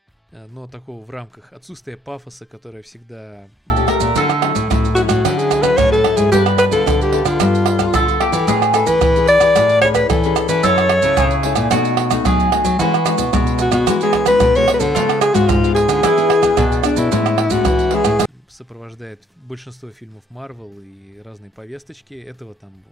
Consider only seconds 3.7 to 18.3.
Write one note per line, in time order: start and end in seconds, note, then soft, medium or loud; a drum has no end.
3.70 3.85 A#2 medium
3.70 4.14 A#2 medium
3.70 3.84 D#4 medium
3.70 3.88 A4 medium
3.76 3.85 A3 medium
3.76 3.85 C#4 medium
3.76 3.85 G4 medium
3.76 pandeiro soft
3.76 maracas soft
3.76 surdo soft
3.87 4.05 A3 medium
3.87 4.06 C#4 medium
3.87 4.06 G4 medium
3.87 4.17 A#4 medium
3.87 pandeiro medium
3.87 tamborim medium
4.00 4.13 A#2 medium
4.00 pandeiro medium
4.00 maracas medium
4.00 surdo soft
4.15 4.67 D3 medium
4.15 4.51 D3 medium
4.15 4.32 F#3 soft
4.15 4.32 C#4 medium
4.15 4.32 E4 medium
4.15 6.39 A4 medium
4.15 pandeiro medium
4.15 maracas medium
4.15 surdo medium
4.29 pandeiro soft
4.29 tamborim medium
4.29 maracas soft
4.42 4.58 F#3 medium
4.42 4.59 C#4 medium
4.42 4.59 E4 medium
4.42 pandeiro medium
4.42 tamborim medium
4.55 4.67 A2 medium
4.55 pandeiro medium
4.55 maracas medium
4.55 surdo soft
4.70 5.05 A2 medium
4.70 5.22 A2 medium
4.70 4.86 F#3 medium
4.70 4.87 C#4 medium
4.70 4.87 E4 medium
4.70 pandeiro medium
4.70 tamborim medium
4.70 maracas medium
4.70 surdo loud
4.85 pandeiro soft
4.85 maracas soft
4.95 5.20 F#3 medium
4.95 5.20 C#4 medium
4.95 5.20 E4 medium
4.95 5.02 F#4 medium
4.95 pandeiro medium
4.95 maracas medium
5.08 5.22 A2 loud
5.08 5.39 F#4 medium
5.08 pandeiro medium
5.08 tamborim medium
5.08 maracas medium
5.25 5.70 D3 loud
5.25 5.76 D3 medium
5.25 5.61 F#3 medium
5.25 5.61 C#4 medium
5.25 5.61 E4 medium
5.25 pandeiro medium
5.25 tamborim medium
5.25 maracas medium
5.25 surdo medium
5.37 5.64 G#4 medium
5.37 pandeiro soft
5.37 maracas soft
5.51 pandeiro medium
5.51 tamborim medium
5.51 maracas medium
5.51 surdo soft
5.62 6.00 F#3 medium
5.62 6.00 C#4 medium
5.62 6.00 E4 medium
5.62 5.78 B4 medium
5.62 pandeiro medium
5.62 tamborim medium
5.62 maracas medium
5.62 surdo soft
5.77 6.30 A2 medium
5.77 6.01 A2 loud
5.77 5.91 C#5 loud
5.77 pandeiro medium
5.77 tamborim medium
5.77 maracas medium
5.77 surdo loud
5.92 6.18 A4 medium
5.92 pandeiro soft
5.92 maracas soft
5.92 surdo soft
6.04 6.30 F#3 medium
6.04 6.30 C#4 medium
6.04 6.30 E4 medium
6.04 pandeiro medium
6.04 tamborim medium
6.17 6.30 G#2 medium
6.17 6.31 G#4 medium
6.17 pandeiro medium
6.17 maracas medium
6.17 surdo soft
6.32 6.67 G2 loud
6.32 6.84 G3 medium
6.32 6.69 B3 medium
6.32 6.69 F4 medium
6.32 6.44 G4 medium
6.32 6.69 A4 medium
6.32 7.95 B4 loud
6.32 pandeiro medium
6.32 maracas medium
6.32 surdo medium
6.46 pandeiro soft
6.46 tamborim medium
6.46 maracas soft
6.58 6.65 B4 medium
6.58 pandeiro medium
6.58 tamborim medium
6.58 maracas medium
6.71 6.83 D3 medium
6.71 7.09 B3 medium
6.71 7.09 F4 medium
6.71 6.98 A4 loud
6.71 7.09 A4 medium
6.71 pandeiro medium
6.71 maracas medium
6.71 surdo soft
6.86 7.21 D3 medium
6.86 7.38 D3 medium
6.86 pandeiro medium
6.86 tamborim medium
6.86 maracas medium
6.86 surdo loud
7.01 7.28 G4 medium
7.01 pandeiro soft
7.01 maracas soft
7.13 7.36 B3 medium
7.13 7.36 F4 medium
7.13 7.36 A4 medium
7.13 pandeiro medium
7.25 7.37 D3 medium
7.25 8.21 F4 medium
7.25 pandeiro medium
7.25 tamborim medium
7.25 maracas medium
7.40 7.86 G2 medium
7.40 7.92 G3 medium
7.40 7.66 B3 medium
7.40 7.66 F4 medium
7.40 7.66 A4 medium
7.40 pandeiro medium
7.40 tamborim medium
7.40 maracas medium
7.40 surdo medium
7.55 pandeiro soft
7.55 maracas soft
7.66 pandeiro medium
7.66 tamborim medium
7.79 8.16 B3 medium
7.79 8.16 F4 medium
7.79 8.16 A4 medium
7.79 pandeiro medium
7.79 tamborim medium
7.79 maracas medium
7.79 surdo soft
7.94 8.17 D3 medium
7.94 8.46 D3 soft
7.94 8.20 A4 medium
7.94 pandeiro medium
7.94 tamborim medium
7.94 maracas medium
7.94 surdo medium
8.08 pandeiro soft
8.08 maracas soft
8.08 surdo soft
8.20 8.37 B3 medium
8.20 8.37 F4 medium
8.20 8.48 G4 medium
8.20 8.37 A4 medium
8.20 pandeiro medium
8.20 tamborim medium
8.32 8.45 E3 medium
8.32 pandeiro medium
8.32 maracas medium
8.32 surdo soft
8.47 8.82 A2 loud
8.47 8.99 A3 medium
8.47 8.71 C#4 medium
8.47 10.70 G#4 medium
8.47 8.71 G#4 medium
8.47 8.71 B4 medium
8.47 pandeiro medium
8.47 maracas medium
8.47 surdo medium
8.62 pandeiro soft
8.62 tamborim medium
8.62 maracas soft
8.74 9.00 C#4 medium
8.74 9.00 G#4 medium
8.74 8.88 A4 medium
8.74 9.01 B4 medium
8.74 pandeiro medium
8.74 tamborim medium
8.74 maracas medium
8.87 8.99 E3 medium
8.87 9.28 B4 loud
8.87 pandeiro medium
8.87 maracas medium
8.87 surdo soft
9.01 9.36 E3 medium
9.01 9.54 E3 medium
9.01 pandeiro medium
9.01 tamborim medium
9.01 maracas medium
9.01 surdo loud
9.16 9.39 C#4 medium
9.16 9.39 G#4 medium
9.16 9.39 B4 medium
9.16 pandeiro soft
9.16 maracas soft
9.27 9.79 D5 loud
9.27 pandeiro medium
9.40 9.53 E3 loud
9.40 9.79 G#4 medium
9.40 9.79 B4 medium
9.40 pandeiro medium
9.40 tamborim medium
9.40 maracas medium
9.56 10.02 A2 medium
9.56 10.08 A3 medium
9.56 pandeiro medium
9.56 tamborim medium
9.56 maracas medium
9.56 surdo medium
9.69 pandeiro soft
9.69 maracas soft
9.81 10.09 C#4 medium
9.81 10.09 G#4 medium
9.81 10.09 B4 medium
9.81 9.88 C#5 medium
9.81 pandeiro medium
9.81 tamborim medium
9.81 surdo soft
9.95 10.08 B4 medium
9.95 pandeiro medium
9.95 tamborim medium
9.95 maracas medium
9.95 surdo soft
10.10 10.33 E3 loud
10.10 10.62 E3 medium
10.10 10.48 A4 medium
10.10 pandeiro medium
10.10 tamborim medium
10.10 maracas medium
10.10 surdo loud
10.23 10.47 C#4 medium
10.23 10.47 G#4 medium
10.23 10.48 B4 medium
10.23 pandeiro soft
10.23 maracas soft
10.23 surdo soft
10.36 pandeiro medium
10.36 tamborim medium
10.36 maracas medium
10.49 10.61 E3 medium
10.49 10.86 C#4 medium
10.49 10.87 E4 medium
10.49 10.87 A4 medium
10.49 10.66 B4 medium
10.49 pandeiro medium
10.49 maracas medium
10.49 surdo soft
10.63 10.98 F#2 loud
10.63 11.15 F#3 medium
10.63 11.19 A4 medium
10.63 11.45 C#5 medium
10.63 pandeiro medium
10.63 maracas medium
10.63 surdo medium
10.78 pandeiro soft
10.78 tamborim medium
10.78 maracas soft
10.89 pandeiro medium
10.89 tamborim medium
11.02 11.15 C#3 loud
11.02 11.40 C#4 medium
11.02 11.40 E4 medium
11.02 11.40 A4 medium
11.02 pandeiro medium
11.02 maracas medium
11.02 surdo soft
11.17 11.53 C#3 medium
11.17 11.70 C#3 medium
11.17 11.71 G#4 medium
11.17 pandeiro medium
11.17 tamborim medium
11.17 maracas medium
11.17 surdo loud
11.31 pandeiro soft
11.31 maracas soft
11.43 11.68 C#4 medium
11.43 11.68 E4 medium
11.43 11.68 A4 medium
11.43 pandeiro medium
11.55 11.69 A#2 loud
11.55 pandeiro medium
11.55 tamborim medium
11.55 maracas medium
11.71 12.18 B2 medium
11.71 12.24 B2 medium
11.71 12.08 A3 medium
11.71 12.09 D#4 medium
11.71 12.25 F#4 medium
11.71 12.09 F#4 medium
11.71 pandeiro medium
11.71 tamborim medium
11.71 maracas medium
11.71 surdo medium
11.85 pandeiro soft
11.85 maracas soft
11.97 pandeiro medium
11.97 tamborim medium
12.11 12.48 A3 medium
12.11 12.48 D#4 medium
12.11 12.48 F#4 medium
12.11 pandeiro medium
12.11 tamborim medium
12.11 maracas medium
12.11 surdo soft
12.25 12.49 F#3 medium
12.25 12.77 F#3 medium
12.25 12.79 G#4 medium
12.25 pandeiro medium
12.25 tamborim medium
12.25 maracas medium
12.25 surdo loud
12.40 pandeiro soft
12.40 maracas soft
12.40 surdo soft
12.52 12.69 A3 medium
12.52 12.69 D#4 medium
12.52 12.69 F#4 medium
12.52 pandeiro medium
12.52 tamborim medium
12.64 12.77 F#3 medium
12.64 pandeiro medium
12.64 maracas medium
12.64 surdo soft
12.79 13.14 E3 loud
12.79 13.32 E3 medium
12.79 12.96 G#3 medium
12.79 12.97 C#4 medium
12.79 15.02 F#4 medium
12.79 12.97 F#4 medium
12.79 pandeiro medium
12.79 maracas medium
12.79 surdo medium
12.94 pandeiro soft
12.94 tamborim medium
12.94 maracas soft
13.06 13.23 G#3 medium
13.06 13.23 C#4 medium
13.06 13.23 F#4 medium
13.06 pandeiro medium
13.06 tamborim medium
13.06 maracas medium
13.18 13.30 B2 medium
13.18 pandeiro medium
13.18 maracas medium
13.18 surdo soft
13.33 13.68 B2 medium
13.33 13.85 B2 medium
13.33 13.83 G#3 medium
13.33 13.84 C#4 medium
13.33 13.84 F#4 medium
13.33 pandeiro medium
13.33 tamborim medium
13.33 maracas medium
13.33 surdo loud
13.47 pandeiro soft
13.47 maracas soft
13.59 13.73 F#4 medium
13.59 pandeiro medium
13.59 maracas medium
13.72 13.84 B2 loud
13.72 13.99 F#4 medium
13.72 pandeiro medium
13.72 tamborim medium
13.72 maracas medium
13.87 14.33 E3 medium
13.87 14.39 E3 medium
13.87 13.96 G#3 medium
13.87 13.96 C#4 medium
13.87 13.96 F#4 medium
13.87 pandeiro medium
13.87 tamborim medium
13.87 maracas medium
13.87 surdo medium
14.01 14.24 G#3 medium
14.01 14.25 C#4 medium
14.01 14.25 F#4 medium
14.01 14.27 G#4 medium
14.01 pandeiro soft
14.01 maracas soft
14.13 pandeiro medium
14.13 tamborim medium
14.13 surdo soft
14.26 14.51 G#3 medium
14.26 14.51 C#4 medium
14.26 14.51 F#4 medium
14.26 14.58 B4 loud
14.26 pandeiro medium
14.26 tamborim medium
14.26 maracas medium
14.26 surdo soft
14.40 14.65 B2 loud
14.40 14.93 B2 medium
14.40 pandeiro medium
14.40 tamborim medium
14.40 maracas medium
14.40 surdo loud
14.55 14.65 G#3 medium
14.55 14.65 C#4 medium
14.55 14.66 F#4 medium
14.55 14.74 C#5 loud
14.55 pandeiro soft
14.55 maracas soft
14.55 surdo soft
14.68 14.86 G#3 medium
14.68 14.86 C#4 medium
14.68 14.87 F#4 medium
14.68 pandeiro medium
14.68 tamborim medium
14.74 14.81 B4 medium
14.80 14.93 D3 loud
14.80 15.21 A4 loud
14.80 pandeiro medium
14.80 maracas medium
14.80 surdo soft
14.95 15.47 C#3 medium
14.95 15.30 C#3 loud
14.95 15.32 G#3 medium
14.95 15.32 B3 medium
14.95 15.99 F4 medium
14.95 15.32 F4 medium
14.95 pandeiro medium
14.95 maracas medium
14.95 surdo medium
15.09 pandeiro soft
15.09 tamborim medium
15.09 maracas soft
15.21 15.36 G#4 medium
15.21 pandeiro medium
15.21 tamborim medium
15.21 maracas medium
15.34 15.47 G#2 medium
15.34 15.58 G#3 medium
15.34 15.58 B3 medium
15.34 15.59 F4 medium
15.34 15.50 F#4 medium
15.34 pandeiro medium
15.34 maracas medium
15.34 surdo soft
15.49 15.84 G#2 medium
15.49 16.01 G#2 medium
15.49 15.74 F4 medium
15.49 pandeiro medium
15.49 tamborim medium
15.49 maracas medium
15.49 surdo loud
15.63 16.02 G#3 medium
15.63 16.02 B3 medium
15.63 16.02 F4 medium
15.63 pandeiro soft
15.63 maracas soft
15.75 16.80 G#4 loud
15.75 pandeiro medium
15.89 16.01 D3 loud
15.89 pandeiro medium
15.89 tamborim medium
15.89 maracas medium
16.03 16.55 E3 medium
16.03 16.50 E3 medium
16.03 16.13 B3 medium
16.03 16.13 D4 medium
16.03 16.58 E4 medium
16.03 16.13 G#4 medium
16.03 pandeiro medium
16.03 tamborim medium
16.03 maracas medium
16.03 surdo medium
16.18 16.40 B3 medium
16.18 16.40 D4 medium
16.18 16.41 G#4 medium
16.18 pandeiro soft
16.18 maracas soft
16.30 pandeiro medium
16.30 tamborim medium
16.42 16.79 B3 medium
16.42 16.80 D4 medium
16.42 16.80 G#4 medium
16.42 pandeiro medium
16.42 tamborim medium
16.42 maracas medium
16.42 surdo soft
16.57 16.81 B2 medium
16.57 17.08 D4 medium
16.57 pandeiro medium
16.57 tamborim medium
16.57 maracas medium
16.57 surdo loud
16.72 pandeiro soft
16.72 maracas soft
16.72 surdo soft
16.84 17.07 B3 medium
16.84 17.08 D4 medium
16.84 17.00 D4 medium
16.84 17.08 G#4 medium
16.84 pandeiro medium
16.84 tamborim medium
16.84 maracas medium
16.96 17.09 B2 medium
16.96 17.53 E4 medium
16.96 pandeiro medium
16.96 maracas medium
16.96 surdo soft
17.11 17.63 A2 medium
17.11 17.46 A2 medium
17.11 17.37 G#3 medium
17.11 17.38 C#4 medium
17.11 17.38 E4 medium
17.11 pandeiro medium
17.11 maracas medium
17.11 surdo medium
17.26 pandeiro soft
17.26 tamborim medium
17.26 maracas soft
17.38 pandeiro medium
17.38 tamborim medium
17.50 17.63 A2 medium
17.50 17.88 G#3 medium
17.50 17.88 C#4 medium
17.50 17.88 E4 medium
17.50 17.96 F#4 medium
17.50 pandeiro medium
17.50 maracas medium
17.50 surdo soft
17.65 18.00 E3 medium
17.65 18.18 E3 medium
17.65 pandeiro medium
17.65 tamborim medium
17.65 maracas medium
17.65 surdo medium
17.79 pandeiro soft
17.79 maracas soft
17.91 18.09 G#3 soft
17.91 18.09 C#4 medium
17.91 18.09 E4 medium
17.91 18.26 G#4 medium
17.91 pandeiro medium
18.04 18.18 A2 medium
18.04 pandeiro medium
18.04 tamborim medium
18.04 maracas medium
18.19 18.26 A2 medium
18.19 18.26 G#3 medium
18.19 18.26 C#4 medium
18.19 18.26 E4 medium
18.19 pandeiro medium
18.19 tamborim medium
18.19 maracas medium
18.19 surdo medium